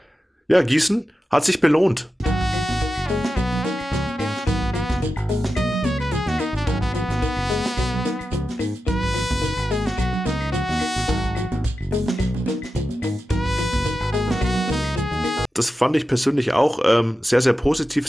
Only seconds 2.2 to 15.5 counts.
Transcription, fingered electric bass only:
X:1
M:4/4
L:1/16
Q:"Swing 16ths" 1/4=109
K:G#dor
V:1 name="Fingered electric bass" clef=bass
G,,,3 G,,, z F,,,2 z B,,,2 z2 C,, z G,, z | G,,,3 F,,,2 G,,,3 B,,, z C,,3 D,, z G,,, | G,,,3 G,,, z F,,,2 z B,,,2 z2 C,, z G,, z | G,,,3 F,,,2 G,,,3 B,,, z C,,3 D,, z G,,, |
G,,,3 G,,, z F,,,2 z B,,,2 z2 C,, z G,, z | G,,,3 F,,,2 G,,,3 B,,, z C,,3 D,, z G,,, |]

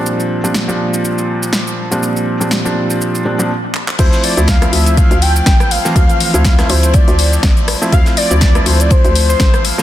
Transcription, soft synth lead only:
X:1
M:4/4
L:1/16
Q:"Swing 16ths" 1/4=122
K:Dm
V:1 name="Soft synth lead"
z16 | z16 | c2 d2 f2 e2 f2 g2 g2 f2- | f6 c2 d6 z2 |
f2 d4 c d c3 c3 f2 |]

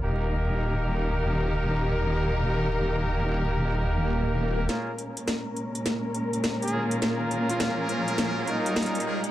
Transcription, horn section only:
X:1
M:4/4
L:1/8
Q:"Swing 16ths" 1/4=103
K:Bbdor
V:1 name="Horn section"
[B,EGB]8- | [B,EGB]8 | [B,DFAB] z6 [B,DFAB] | [B,DFAB]6- [B,DFAB] [B,DFAB] |]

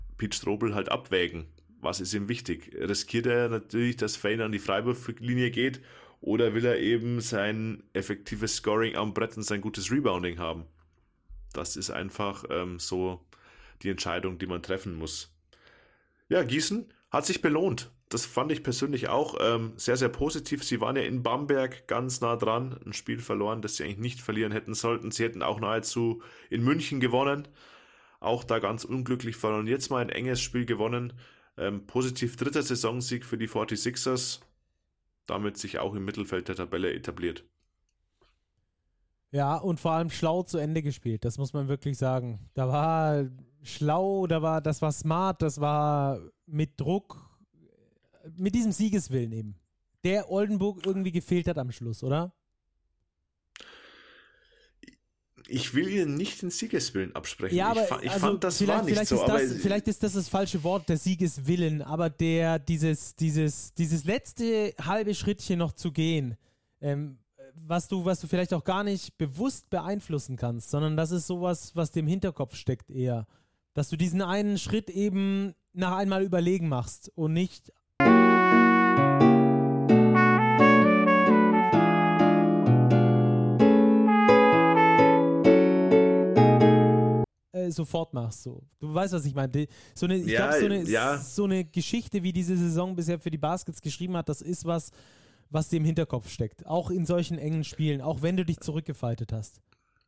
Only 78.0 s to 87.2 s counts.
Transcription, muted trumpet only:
X:1
M:4/4
L:1/8
Q:1/4=130
K:F#m
V:1 name="Muted trumpet"
F6 z2 | z F A c d c B A | G3 z4 z | z2 G3 A2 z |
z8 |]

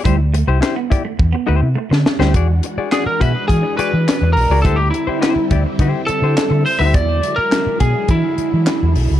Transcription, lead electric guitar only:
X:1
M:4/4
L:1/16
Q:1/4=104
K:Emix
V:1 name="Lead electric guitar"
z16 | z4 G ^A B2 G2 B4 A2 | A =G E4 z4 A4 =c e | d3 ^A3 G2 E6 z2 |]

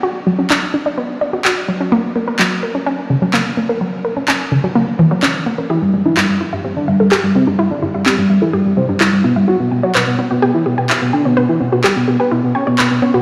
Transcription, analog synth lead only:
X:1
M:4/4
L:1/16
Q:1/4=127
K:F#phr
V:1 name="Analog synth lead"
z16 | z16 | z16 | E G, G, E G, G, z G, G, D G, G, z G, =C G, |
G, D G, G, G G, G, E G, G, =C G, G, G, B, G, | F B, B, F B, B, z B, B, E B, B, z B, D B, | B, E B, B, G B, B, B B, B, c B, B, B, c B, |]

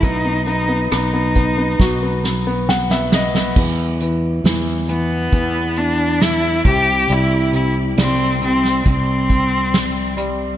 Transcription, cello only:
X:1
M:4/4
L:1/8
Q:1/4=68
K:Bphr
V:1 name="Cello"
^D D D3 z3 | [K:Em] z3 B,2 D E G | E E C C C3 z |]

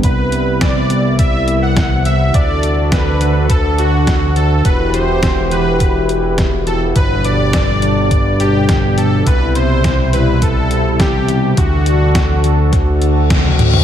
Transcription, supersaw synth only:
X:1
M:4/4
L:1/16
Q:1/4=104
K:Clyd
V:1 name="Supersaw synth"
B4 d4 e3 f3 e2 | d4 B4 A2 F4 A2 | B2 c4 B6 z2 A2 | B2 d8 G4 A2 |
B2 c4 B2 A4 G4 | F12 z4 |]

